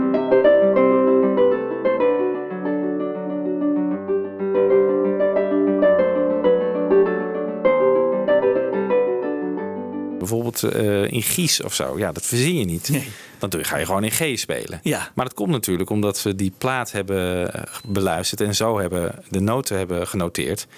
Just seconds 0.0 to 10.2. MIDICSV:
0, 0, Header, 1, 2, 480
1, 0, Start_track
1, 0, Tempo, 612245
1, 98, Time_signature, 3, 2, 24, 8
1, 1060, Tempo, 652884
1, 2500, Tempo, 632244
1, 3940, Tempo, 613497
1, 6820, Tempo, 680272
1, 7753, End_track
2, 0, Start_track
2, 0, Title_t, "Nylon-string guitar"
2, 0, Program_c, 0, 24
2, 0, Note_on_c, 0, 52, 65
2, 0, Note_on_c, 0, 60, 63
2, 5, Note_on_c, 0, 55, 58
2, 101, Note_off_c, 0, 60, 0
2, 109, Note_off_c, 0, 52, 0
2, 109, Note_on_c, 0, 76, 121
2, 110, Note_off_c, 0, 55, 0
2, 125, Note_on_c, 0, 48, 86
2, 221, Note_off_c, 0, 76, 0
2, 242, Note_on_c, 0, 67, 65
2, 247, Note_on_c, 0, 72, 84
2, 344, Note_off_c, 0, 72, 0
2, 347, Note_on_c, 0, 74, 106
2, 359, Note_on_c, 0, 64, 64
2, 482, Note_on_c, 0, 55, 61
2, 569, Note_off_c, 0, 74, 0
2, 595, Note_on_c, 0, 72, 105
2, 606, Note_on_c, 0, 60, 62
2, 706, Note_off_c, 0, 67, 0
2, 715, Note_on_c, 0, 67, 59
2, 829, Note_off_c, 0, 64, 0
2, 838, Note_on_c, 0, 64, 66
2, 951, Note_off_c, 0, 55, 0
2, 960, Note_on_c, 0, 55, 59
2, 1045, Note_off_c, 0, 48, 0
2, 1053, Note_off_c, 0, 72, 0
2, 1071, Note_off_c, 0, 67, 0
2, 1072, Note_off_c, 0, 55, 0
2, 1072, Note_off_c, 0, 64, 0
2, 1075, Note_on_c, 0, 71, 90
2, 1076, Note_off_c, 0, 60, 0
2, 1082, Note_on_c, 0, 48, 66
2, 1177, Note_on_c, 0, 69, 82
2, 1186, Note_off_c, 0, 71, 0
2, 1191, Note_on_c, 0, 57, 50
2, 1320, Note_on_c, 0, 64, 52
2, 1408, Note_off_c, 0, 69, 0
2, 1419, Note_off_c, 0, 57, 0
2, 1424, Note_on_c, 0, 72, 71
2, 1428, Note_on_c, 0, 57, 47
2, 1533, Note_off_c, 0, 72, 0
2, 1536, Note_off_c, 0, 48, 0
2, 1536, Note_on_c, 0, 71, 81
2, 1542, Note_off_c, 0, 57, 0
2, 1545, Note_on_c, 0, 50, 60
2, 1550, Note_off_c, 0, 64, 0
2, 1676, Note_on_c, 0, 66, 45
2, 1787, Note_on_c, 0, 62, 48
2, 1905, Note_on_c, 0, 54, 44
2, 2003, Note_off_c, 0, 71, 0
2, 2011, Note_off_c, 0, 62, 0
2, 2015, Note_on_c, 0, 69, 57
2, 2020, Note_on_c, 0, 62, 43
2, 2134, Note_off_c, 0, 66, 0
2, 2143, Note_on_c, 0, 66, 39
2, 2260, Note_off_c, 0, 62, 0
2, 2269, Note_on_c, 0, 62, 44
2, 2371, Note_off_c, 0, 54, 0
2, 2379, Note_on_c, 0, 54, 42
2, 2476, Note_off_c, 0, 69, 0
2, 2480, Note_off_c, 0, 62, 0
2, 2489, Note_on_c, 0, 62, 40
2, 2598, Note_off_c, 0, 66, 0
2, 2608, Note_on_c, 0, 66, 41
2, 2717, Note_off_c, 0, 62, 0
2, 2726, Note_on_c, 0, 62, 39
2, 2830, Note_off_c, 0, 54, 0
2, 2839, Note_on_c, 0, 54, 39
2, 2955, Note_off_c, 0, 50, 0
2, 2955, Note_on_c, 0, 43, 55
2, 2971, Note_off_c, 0, 54, 0
2, 2975, Note_off_c, 0, 62, 0
2, 2976, Note_off_c, 0, 66, 0
2, 3084, Note_on_c, 0, 67, 43
2, 3206, Note_on_c, 0, 62, 45
2, 3320, Note_on_c, 0, 55, 42
2, 3437, Note_on_c, 0, 71, 77
2, 3446, Note_on_c, 0, 50, 47
2, 3551, Note_off_c, 0, 71, 0
2, 3554, Note_on_c, 0, 72, 70
2, 3556, Note_off_c, 0, 67, 0
2, 3565, Note_on_c, 0, 67, 46
2, 3687, Note_off_c, 0, 62, 0
2, 3697, Note_on_c, 0, 62, 47
2, 3806, Note_off_c, 0, 55, 0
2, 3812, Note_off_c, 0, 50, 0
2, 3815, Note_on_c, 0, 55, 47
2, 3910, Note_off_c, 0, 72, 0
2, 3932, Note_on_c, 0, 74, 76
2, 3936, Note_on_c, 0, 50, 42
2, 4051, Note_off_c, 0, 67, 0
2, 4056, Note_off_c, 0, 74, 0
2, 4059, Note_on_c, 0, 76, 73
2, 4060, Note_on_c, 0, 67, 48
2, 4167, Note_off_c, 0, 62, 0
2, 4176, Note_on_c, 0, 62, 47
2, 4290, Note_off_c, 0, 55, 0
2, 4300, Note_on_c, 0, 55, 49
2, 4380, Note_off_c, 0, 43, 0
2, 4409, Note_off_c, 0, 76, 0
2, 4420, Note_on_c, 0, 74, 94
2, 4422, Note_off_c, 0, 62, 0
2, 4423, Note_off_c, 0, 55, 0
2, 4424, Note_off_c, 0, 50, 0
2, 4425, Note_off_c, 0, 67, 0
2, 4429, Note_on_c, 0, 42, 64
2, 4543, Note_off_c, 0, 74, 0
2, 4549, Note_on_c, 0, 72, 76
2, 4558, Note_on_c, 0, 57, 48
2, 4678, Note_on_c, 0, 62, 52
2, 4785, Note_off_c, 0, 57, 0
2, 4794, Note_on_c, 0, 57, 49
2, 4892, Note_off_c, 0, 72, 0
2, 4905, Note_on_c, 0, 71, 89
2, 4911, Note_on_c, 0, 54, 52
2, 5024, Note_off_c, 0, 57, 0
2, 5033, Note_on_c, 0, 57, 48
2, 5135, Note_off_c, 0, 62, 0
2, 5144, Note_on_c, 0, 62, 54
2, 5248, Note_off_c, 0, 71, 0
2, 5258, Note_off_c, 0, 57, 0
2, 5268, Note_on_c, 0, 57, 56
2, 5268, Note_on_c, 0, 67, 79
2, 5379, Note_off_c, 0, 54, 0
2, 5382, Note_off_c, 0, 67, 0
2, 5387, Note_on_c, 0, 69, 85
2, 5388, Note_on_c, 0, 54, 51
2, 5489, Note_off_c, 0, 57, 0
2, 5498, Note_on_c, 0, 57, 50
2, 5602, Note_off_c, 0, 62, 0
2, 5611, Note_on_c, 0, 62, 54
2, 5707, Note_off_c, 0, 57, 0
2, 5716, Note_on_c, 0, 57, 46
2, 5827, Note_off_c, 0, 42, 0
2, 5841, Note_off_c, 0, 69, 0
2, 5846, Note_off_c, 0, 57, 0
2, 5849, Note_on_c, 0, 72, 88
2, 5854, Note_off_c, 0, 62, 0
2, 5858, Note_on_c, 0, 40, 67
2, 5861, Note_off_c, 0, 54, 0
2, 5968, Note_on_c, 0, 67, 44
2, 6086, Note_on_c, 0, 64, 51
2, 6218, Note_on_c, 0, 55, 44
2, 6311, Note_off_c, 0, 72, 0
2, 6321, Note_off_c, 0, 40, 0
2, 6329, Note_off_c, 0, 64, 0
2, 6330, Note_off_c, 0, 67, 0
2, 6336, Note_off_c, 0, 55, 0
2, 6342, Note_on_c, 0, 74, 88
2, 6347, Note_on_c, 0, 48, 62
2, 6451, Note_off_c, 0, 74, 0
2, 6454, Note_on_c, 0, 71, 67
2, 6457, Note_on_c, 0, 67, 42
2, 6555, Note_off_c, 0, 71, 0
2, 6558, Note_on_c, 0, 64, 49
2, 6558, Note_on_c, 0, 72, 73
2, 6687, Note_off_c, 0, 72, 0
2, 6692, Note_on_c, 0, 69, 61
2, 6700, Note_on_c, 0, 55, 42
2, 6811, Note_off_c, 0, 48, 0
2, 6812, Note_off_c, 0, 64, 0
2, 6818, Note_off_c, 0, 69, 0
2, 6821, Note_off_c, 0, 67, 0
2, 6822, Note_off_c, 0, 55, 0
2, 6828, Note_on_c, 0, 71, 66
2, 6831, Note_on_c, 0, 50, 50
2, 6946, Note_on_c, 0, 66, 38
2, 7045, Note_off_c, 0, 71, 0
2, 7056, Note_on_c, 0, 69, 58
2, 7068, Note_on_c, 0, 62, 39
2, 7188, Note_on_c, 0, 54, 32
2, 7282, Note_off_c, 0, 50, 0
2, 7284, Note_off_c, 0, 69, 0
2, 7296, Note_off_c, 0, 66, 0
2, 7299, Note_off_c, 0, 62, 0
2, 7300, Note_off_c, 0, 54, 0
2, 7303, Note_on_c, 0, 69, 57
2, 7311, Note_on_c, 0, 43, 44
2, 7435, Note_on_c, 0, 59, 31
2, 7551, Note_on_c, 0, 62, 31
2, 7671, Note_off_c, 0, 59, 0
2, 7679, Note_on_c, 0, 59, 31
2, 7753, Note_off_c, 0, 43, 0
2, 7753, Note_off_c, 0, 59, 0
2, 7753, Note_off_c, 0, 62, 0
2, 7753, Note_off_c, 0, 69, 0
2, 7753, End_track
0, 0, End_of_file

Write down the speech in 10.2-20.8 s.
Bijvoorbeeld eh, in Gies of zo. Ja, dat verzin je niet. Nee. Dan ga je gewoon in G spelen. Ja. Maar dat komt natuurlijk omdat we die plaat hebben eh, beluisterd en zo hebben de noten hebben genoteerd.